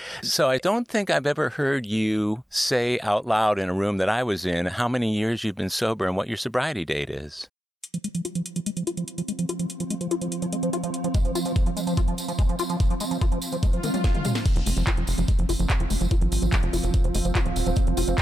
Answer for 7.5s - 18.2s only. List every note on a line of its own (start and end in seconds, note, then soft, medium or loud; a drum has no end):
7.84 14.44 F3 medium
7.84 14.44 C4 medium
7.84 closed hi-hat medium
7.94 7.98 F3 medium
7.94 closed hi-hat medium
8.04 8.08 G#3 medium
8.04 closed hi-hat medium
8.15 8.21 F3 medium
8.15 closed hi-hat medium
8.25 8.29 F4 loud
8.25 closed hi-hat medium
8.35 8.42 F3 medium
8.35 closed hi-hat medium
8.46 closed hi-hat medium
8.56 8.60 F3 medium
8.56 closed hi-hat medium
8.66 8.70 G#3 medium
8.66 closed hi-hat medium
8.77 8.83 F3 medium
8.77 closed hi-hat medium
8.87 8.91 F4 loud
8.87 closed hi-hat medium
8.97 9.04 F3 medium
8.97 closed hi-hat medium
9.08 closed hi-hat medium
9.18 9.22 F3 medium
9.18 closed hi-hat medium
9.28 9.32 G#3 medium
9.28 closed hi-hat medium
9.39 9.46 F3 medium
9.39 closed hi-hat medium
9.49 9.53 F4 loud
9.49 closed hi-hat medium
9.59 9.66 F3 medium
9.59 closed hi-hat medium
9.70 closed hi-hat medium
9.80 9.84 F3 medium
9.80 closed hi-hat medium
9.90 9.95 G#3 medium
9.90 closed hi-hat medium
10.01 10.08 F3 medium
10.01 closed hi-hat medium
10.11 10.15 F4 loud
10.11 closed hi-hat medium
10.21 10.28 F3 medium
10.21 closed hi-hat medium
10.32 closed hi-hat medium
10.42 10.46 F3 medium
10.42 closed hi-hat soft
10.52 10.57 G#3 medium
10.52 closed hi-hat medium
10.63 10.70 F3 medium
10.63 closed hi-hat soft
10.73 10.77 F4 loud
10.73 closed hi-hat medium
10.83 10.90 F3 medium
10.83 closed hi-hat soft
10.94 closed hi-hat medium
11.04 11.08 F3 medium
11.04 closed hi-hat medium
11.14 11.19 G#3 medium
11.14 kick loud
11.14 closed hi-hat medium
11.14 tambourine soft
11.25 11.32 F3 medium
11.25 closed hi-hat medium
11.35 11.39 F4 loud
11.35 closed hi-hat medium
11.35 tambourine loud
11.45 11.52 F3 medium
11.45 closed hi-hat soft
11.45 tambourine medium
11.56 kick loud
11.56 closed hi-hat medium
11.56 tambourine soft
11.66 11.70 F3 medium
11.66 closed hi-hat soft
11.77 11.81 G#3 medium
11.77 closed hi-hat medium
11.77 tambourine medium
11.87 11.94 F3 medium
11.87 closed hi-hat medium
11.87 tambourine medium
11.97 12.01 F4 loud
11.97 kick loud
11.97 closed hi-hat medium
11.97 tambourine soft
12.08 12.14 F3 medium
12.08 closed hi-hat medium
12.18 closed hi-hat medium
12.18 tambourine medium
12.28 12.32 F3 medium
12.28 closed hi-hat medium
12.28 tambourine medium
12.38 12.43 G#3 medium
12.38 kick loud
12.38 closed hi-hat medium
12.38 tambourine soft
12.49 12.56 F3 medium
12.49 closed hi-hat soft
12.59 12.63 F4 loud
12.59 closed hi-hat medium
12.59 tambourine medium
12.69 12.77 F3 medium
12.69 closed hi-hat soft
12.69 tambourine medium
12.80 kick loud
12.80 closed hi-hat medium
12.80 tambourine soft
12.90 12.94 F3 medium
12.90 closed hi-hat medium
13.00 13.05 G#3 medium
13.00 closed hi-hat medium
13.00 tambourine loud
13.11 13.18 F3 medium
13.11 closed hi-hat soft
13.11 tambourine medium
13.21 13.26 F4 loud
13.21 kick loud
13.21 closed hi-hat medium
13.21 tambourine soft
13.32 13.39 F3 medium
13.32 closed hi-hat soft
13.42 closed hi-hat medium
13.42 tambourine medium
13.52 13.57 F3 medium
13.52 closed hi-hat soft
13.52 tambourine soft
13.63 13.67 G#3 medium
13.63 kick loud
13.63 closed hi-hat medium
13.63 tambourine soft
13.63 swell medium
13.73 13.80 F3 medium
13.73 closed hi-hat medium
13.83 13.90 D#3 medium
13.83 closed hi-hat medium
13.83 high tom medium
13.83 tambourine medium
13.94 14.04 F#3 medium
13.94 closed hi-hat medium
13.94 high tom medium
13.94 tambourine medium
14.04 kick loud
14.04 snare medium
14.04 closed hi-hat medium
14.04 tambourine soft
14.15 14.21 G#3 medium
14.15 closed hi-hat soft
14.15 mid tom medium
14.25 14.37 G#3 loud
14.25 closed hi-hat medium
14.25 mid tom medium
14.25 tambourine medium
14.35 14.45 C4 medium
14.35 snare medium
14.35 closed hi-hat soft
14.35 tambourine medium
14.46 18.21 F3 medium
14.46 18.21 C4 medium
14.46 18.21 F4 medium
14.46 kick loud
14.46 closed hi-hat medium
14.46 crash medium
14.46 tambourine soft
14.51 18.21 C5 medium
14.56 14.63 F1 medium
14.56 14.60 F3 medium
14.56 closed hi-hat medium
14.66 14.73 F1 loud
14.66 14.70 G#3 medium
14.66 open hi-hat loud
14.66 tambourine medium
14.72 18.21 F5 medium
14.76 14.84 F1 loud
14.76 14.83 F3 medium
14.76 closed hi-hat medium
14.76 tambourine medium
14.87 14.91 F4 loud
14.87 kick loud
14.87 clap loud
14.87 closed hi-hat medium
14.97 15.04 F1 medium
14.97 15.04 F3 medium
14.97 closed hi-hat medium
15.07 15.15 F1 loud
15.07 open hi-hat medium
15.07 tambourine medium
15.17 15.25 F1 medium
15.17 15.22 F3 medium
15.17 closed hi-hat medium
15.17 tambourine soft
15.28 15.32 G#3 medium
15.28 kick loud
15.28 closed hi-hat medium
15.28 tambourine soft
15.39 15.46 F#1 medium
15.39 15.46 F3 medium
15.39 closed hi-hat medium
15.49 15.56 F#1 loud
15.49 15.53 F4 loud
15.49 open hi-hat loud
15.49 tambourine medium
15.59 15.66 F#1 medium
15.59 15.66 F3 medium
15.59 closed hi-hat medium
15.59 tambourine medium
15.69 kick loud
15.69 clap loud
15.69 closed hi-hat medium
15.69 tambourine soft
15.80 15.87 F1 medium
15.80 15.84 F3 medium
15.80 closed hi-hat medium
15.90 15.98 F1 loud
15.90 15.94 G#3 medium
15.90 open hi-hat medium
15.90 tambourine medium
16.01 16.08 F1 loud
16.01 16.08 F3 medium
16.01 closed hi-hat medium
16.01 tambourine soft
16.11 16.15 F4 loud
16.11 kick loud
16.11 closed hi-hat medium
16.11 tambourine soft
16.21 16.29 G#1 medium
16.21 16.28 F3 medium
16.21 closed hi-hat medium
16.32 16.39 G#1 loud
16.32 open hi-hat loud
16.32 tambourine medium
16.42 16.49 G#1 medium
16.42 16.46 F3 medium
16.42 closed hi-hat soft
16.42 tambourine medium
16.52 16.57 G#3 medium
16.52 kick loud
16.52 clap loud
16.52 closed hi-hat medium
16.52 tambourine soft
16.63 16.70 F1 medium
16.63 16.70 F3 medium
16.63 closed hi-hat medium
16.73 16.80 F1 loud
16.73 16.77 F4 loud
16.73 open hi-hat medium
16.73 tambourine medium
16.84 16.91 F1 medium
16.84 16.90 F3 medium
16.84 closed hi-hat medium
16.84 tambourine medium
16.94 kick loud
16.94 closed hi-hat medium
16.94 tambourine soft
17.04 17.11 F1 medium
17.04 17.08 F3 medium
17.04 closed hi-hat medium
17.14 17.22 F1 loud
17.14 17.19 G#3 medium
17.14 open hi-hat loud
17.14 tambourine medium
17.25 17.32 F1 medium
17.25 17.32 F3 medium
17.25 closed hi-hat medium
17.25 tambourine medium
17.35 17.39 F4 loud
17.35 kick loud
17.35 clap loud
17.35 closed hi-hat medium
17.35 tambourine soft
17.46 17.53 D#1 medium
17.46 17.52 F3 medium
17.46 closed hi-hat medium
17.56 17.63 D#1 loud
17.56 open hi-hat medium
17.56 tambourine medium
17.66 17.73 D#1 medium
17.66 17.70 F3 medium
17.66 closed hi-hat medium
17.66 tambourine medium
17.76 17.81 G#3 medium
17.76 kick loud
17.76 closed hi-hat medium
17.76 tambourine soft
17.87 17.94 F1 medium
17.87 17.94 F3 medium
17.87 closed hi-hat medium
17.97 18.04 F1 loud
17.97 18.01 F4 loud
17.97 open hi-hat loud
17.97 tambourine loud
18.07 18.15 F1 loud
18.07 18.14 F3 medium
18.07 tambourine medium
18.18 kick loud
18.18 clap loud
18.18 closed hi-hat medium
18.18 tambourine soft